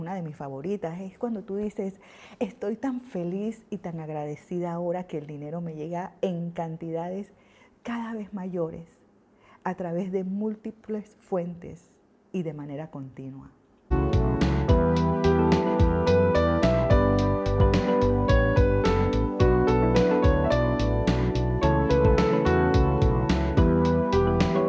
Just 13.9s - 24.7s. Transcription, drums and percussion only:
14.13 kick, closed hi-hat
14.41 snare, closed hi-hat
14.69 kick, closed hi-hat
14.97 closed hi-hat
15.24 closed hi-hat
15.52 snare, closed hi-hat
15.79 kick, closed hi-hat
16.07 closed hi-hat
16.35 closed hi-hat
16.63 snare, closed hi-hat
16.91 kick, closed hi-hat
17.19 closed hi-hat
17.46 closed hi-hat
17.60 kick
17.74 snare, closed hi-hat
18.02 closed hi-hat
18.29 kick, closed hi-hat
18.57 kick, closed hi-hat
18.85 snare, closed hi-hat
19.13 closed hi-hat
19.40 kick, closed hi-hat
19.68 closed hi-hat
19.96 snare, closed hi-hat
20.24 kick, closed hi-hat
20.52 closed hi-hat
20.80 closed hi-hat
21.07 snare, closed hi-hat
21.35 closed hi-hat
21.63 closed hi-hat
21.90 closed hi-hat
22.05 kick
22.18 snare, closed hi-hat
22.46 closed hi-hat
22.74 kick, closed hi-hat
23.02 kick, closed hi-hat
23.29 snare, closed hi-hat
23.57 kick, closed hi-hat
23.85 closed hi-hat
24.12 closed hi-hat
24.40 snare, closed hi-hat

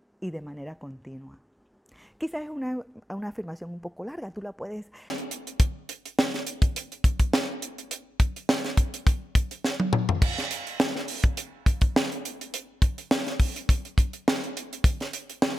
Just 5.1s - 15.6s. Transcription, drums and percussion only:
5.18 closed hi-hat
5.31 closed hi-hat
5.47 closed hi-hat
5.60 kick, closed hi-hat
5.89 closed hi-hat
6.05 closed hi-hat
6.19 snare
6.34 snare, closed hi-hat
6.47 closed hi-hat
6.62 kick, closed hi-hat
6.76 closed hi-hat
6.92 closed hi-hat
7.04 kick, closed hi-hat
7.19 kick, closed hi-hat
7.33 snare
7.62 closed hi-hat
7.78 closed hi-hat
7.91 closed hi-hat
8.20 kick, closed hi-hat
8.36 closed hi-hat
8.49 snare
8.64 snare, closed hi-hat
8.77 kick, closed hi-hat
8.94 closed hi-hat
9.07 kick, closed hi-hat
9.35 kick, closed hi-hat
9.51 closed hi-hat
9.64 snare
9.80 high tom
9.93 mid tom
10.09 floor tom
10.22 kick, crash
10.38 snare, closed hi-hat
10.51 closed hi-hat
10.67 closed hi-hat
10.80 snare
10.96 snare
11.08 open hi-hat
11.23 kick, closed hi-hat
11.37 closed hi-hat
11.66 kick, closed hi-hat
11.81 kick, closed hi-hat
11.96 snare
12.12 closed hi-hat
12.25 closed hi-hat
12.41 closed hi-hat
12.54 closed hi-hat
12.82 kick, closed hi-hat
12.98 closed hi-hat
13.11 snare
13.26 snare, closed hi-hat
13.40 kick, open hi-hat
13.56 closed hi-hat
13.69 kick, closed hi-hat
13.85 closed hi-hat
13.98 kick, closed hi-hat
14.13 closed hi-hat
14.28 snare
14.44 closed hi-hat
14.57 closed hi-hat
14.73 closed hi-hat
14.84 kick, closed hi-hat
15.00 snare, closed hi-hat
15.13 closed hi-hat
15.30 closed hi-hat
15.42 snare

